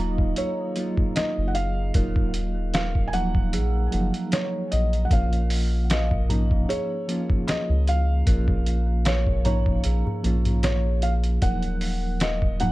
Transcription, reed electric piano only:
Already playing: F#3 A#3
0.00 D#4 F4
0.76 F#3 A#3 D#4 F4
1.94 F#3 A#3 D#4 F4
3.13 F3 F#3 A#3 D#4
3.91 F3 F#3 A#3 D#4
5.10 F3 A#3 C#4 F4
6.29 F3 A#3 C#4 D#4
7.08 F3 A#3 C#4 F4
8.26 F3 A#3 C#4 F4
9.45 F3 A#3 C#4 D#4
10.23 F3 A#3 C#4 F4
11.41 F3 F#3 A#3 D#4
12.60 F3 F#3 A#3 D#4

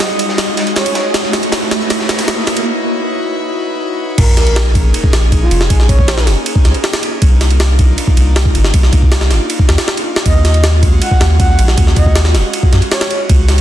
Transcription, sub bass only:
4.18 A#1
5.13 A#1
5.51 F1
5.70 A#1
5.89 A#1
6.27 F1
6.65 C#2
7.22 C2
8.17 C2
8.55 G1
8.74 C2
8.93 C2
9.31 G1
9.69 D#2
10.26 D#2
11.20 D#2
11.58 A#1
11.78 D#2
11.97 D#2
12.34 D#1
12.72 F#2
13.29 C#2

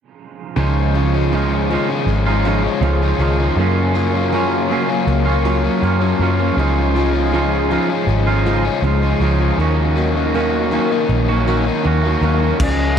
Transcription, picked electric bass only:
0.57 C#2
2.07 G#1
2.81 C#2
3.19 C#2
3.56 F#2
5.07 C#2
5.83 F#2
6.19 F#2
6.57 C#2
8.07 G#1
8.82 C#2
9.20 C#2
9.58 D#2
11.09 A#1
11.85 D#2
12.21 D#2
12.60 C#2

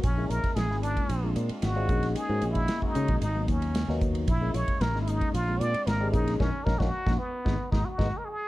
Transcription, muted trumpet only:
0.04 C#4
0.30 A#4
0.56 G#4
0.82 D4
1.63 F#4
2.17 G#4
2.51 E4
2.86 D#4
3.22 D#4
3.49 C#4
4.29 E4
4.55 C#5
4.82 A#4
5.01 E4
5.08 D#4
5.34 F4
5.60 D5
5.87 A#4
6.12 D#4
6.39 C#4
6.65 A#4
6.79 F#4
7.19 B3
7.72 D#4
7.85 F#4
8.18 A#4
8.25 G#4

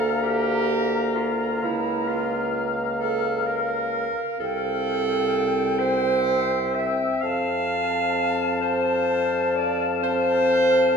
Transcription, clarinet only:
Already playing: A4
0.23 G4
1.16 F4
1.63 E4
2.08 F4
2.99 A4
3.46 A#4
4.40 A4
5.79 C5
6.75 E5
7.21 F5
8.61 C5
9.56 D5
10.04 C5

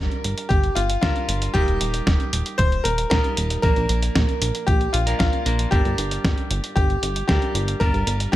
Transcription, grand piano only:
Already playing: A#4
0.49 G4
0.75 F4
1.01 F4
1.54 G4
2.58 C5
2.84 A#4
3.10 A#4
3.62 A#4
4.67 G4
4.93 F4
5.19 F4
5.71 G4
6.76 G4
7.28 G4
7.80 A#4
8.32 G4

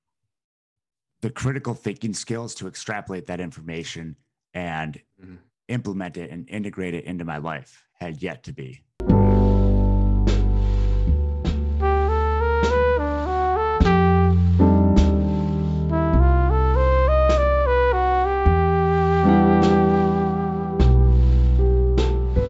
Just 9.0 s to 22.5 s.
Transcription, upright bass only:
9.09 G1
11.07 D2
11.47 D2
13.81 F2
14.97 D#2
16.13 C2
18.46 E2
20.80 B1
22.36 G1

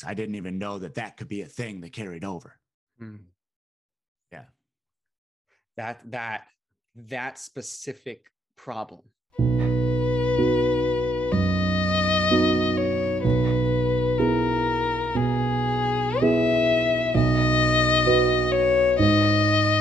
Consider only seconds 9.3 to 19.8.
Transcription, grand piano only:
9.38 B1
10.38 B3 D#4 F#4
11.32 F#2
12.31 B3 D#4 F#4
13.24 B1
14.19 B3 E4 G#4
15.15 B2
16.22 B3 E4 G#4
17.15 B1
18.06 F#4 B4
18.99 G#2

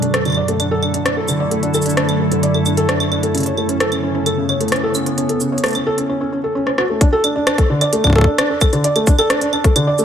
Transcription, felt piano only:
0.02 D4
0.14 A4
0.25 D3
0.37 D5
0.48 A3
0.60 D4
0.71 A4
0.83 D4
0.94 D4
1.06 D4
1.17 A4
1.28 D3
1.40 D5
1.51 A3
1.63 D4
1.74 A4
1.86 D4
1.97 D4
2.09 D4
2.20 A4
2.31 D3
2.43 D5
2.54 A3
2.66 D4
2.77 A4
2.89 D4
3.00 D4
3.12 D4
3.23 A4
3.35 C#3
3.46 C#5
3.57 A3
3.69 C#4
3.80 A4
3.92 C#4
4.03 C#4
4.15 C#4
4.26 A4
4.38 C#3
4.49 C#5
4.60 A3
4.72 C#4
4.83 A4
4.95 C#4
5.06 C#4
5.18 C#4
5.29 A4
5.41 C#3
5.52 C#5
5.64 A3
5.75 C#4
5.86 A4
5.98 C#4
6.09 C#4
6.21 C#4
6.32 C#4
6.44 A4
6.55 C#4
6.67 C#4
6.78 F#4
6.90 A3
7.01 D4
7.12 A4
7.24 D4
7.35 D4
7.47 D4
7.58 A4
7.70 D3
7.81 D5
7.93 A3
8.04 D4
8.16 A4
8.27 D4
8.38 D4
8.50 D4
8.61 A4
8.73 D3
8.84 D5
8.96 A3
9.07 D4
9.19 A4
9.30 D4
9.41 D4
9.53 D4
9.64 A4
9.76 D3
9.87 D5
9.99 A3

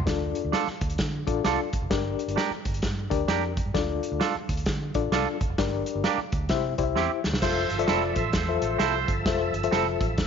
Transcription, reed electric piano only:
0.06 D4 F4 A4 D5
1.27 D4 F4 A4 D5
1.90 D4 G4 A#4 D5
3.10 D4 G4 A#4 D5
3.74 D4 F4 A4 D5
4.95 D4 F4 A4 D5
5.58 D4 G4 A#4 D5
6.50 E4 G4 C5 E5
6.78 E4 G4 C5 D5
6.84 E5
7.43 F4 A4 C5 E5
7.79 F4 A4 C5 E5
8.48 F4 A4 C5 E5
9.27 F4 A4 C5 E5
9.64 F4 A4 C5 E5

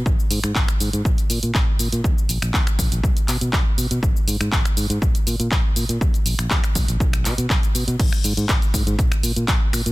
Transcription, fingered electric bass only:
0.06 G#1
0.31 G#2
0.44 G#2
0.55 G#1
0.81 G#2
0.93 G#2
1.05 A#1
1.30 A#2
1.43 A#2
1.55 A#1
1.79 A#2
1.93 A#2
2.29 A#1
2.42 A#1
2.54 D#2
2.79 A#1
2.92 A#1
3.28 B2
3.41 B2
3.53 B1
3.78 B2
3.91 B2
4.03 G#1
4.27 G#2
4.40 G#2
4.52 G#1
4.77 G#2
4.90 G#2
5.02 A#1
5.27 A#2
5.40 A#2
5.51 A#1
5.76 A#2
5.89 A#2
6.26 A#1
6.39 A#1
6.51 D#2
6.75 A#1
6.88 A#1
7.00 B1
7.25 B2
7.38 B2
7.50 B1
7.75 B2
7.87 B2
8.00 G#1
8.24 G#2
8.37 G#2
8.49 G#1
8.74 G#2
8.87 G#2
8.99 A#1
9.23 A#2
9.36 A#2
9.48 A#1
9.73 A#2
9.86 A#2

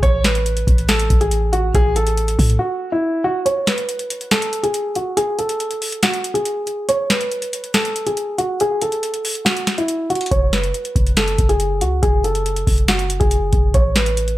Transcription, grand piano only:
0.03 C#5
0.24 B4
0.89 A4
1.21 G#4
1.53 F#4
1.75 G#4
1.96 A4
2.59 F#4
2.92 E4
3.24 F#4
3.46 C#5
3.67 B4
4.32 A4
4.63 G#4
4.96 F#4
5.17 G#4
5.39 A4
6.03 F#4
6.34 G#4
6.89 C#5
7.10 B4
7.74 A4
8.07 G#4
8.38 F#4
8.61 G#4
8.82 A4
9.45 F#4
9.78 E4
10.10 F#4
10.31 C#5
10.53 B4
11.17 A4
11.49 G#4
11.81 F#4
12.03 G#4
12.24 A4
12.89 F#4
13.20 G#4
13.74 C#5
13.96 B4

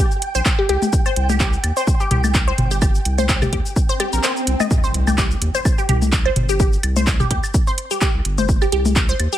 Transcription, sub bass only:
0.35 A#1
0.69 C2
1.16 C2
1.64 D#2
2.11 C2
2.58 G1
3.05 C2
3.53 D#2
4.13 A#1
4.47 C2
4.94 C2
5.42 D#2
5.89 C2
6.36 G1
6.83 C2
7.31 D#2
8.14 C2
8.25 G1
8.72 C2
9.20 D#2

